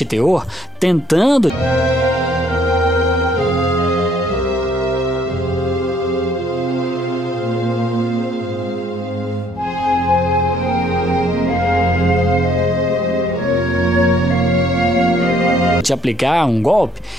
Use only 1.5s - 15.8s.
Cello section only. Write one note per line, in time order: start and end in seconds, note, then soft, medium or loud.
1.58 3.34 E2 soft
3.38 4.29 F2 soft
4.31 5.29 C2 soft
5.31 6.26 F2 soft
6.38 7.40 C3 soft
7.43 8.49 A#2 soft
8.49 9.55 G#2 soft
9.57 13.33 F2 soft
13.36 15.81 F2 soft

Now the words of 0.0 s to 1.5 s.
teor, tentando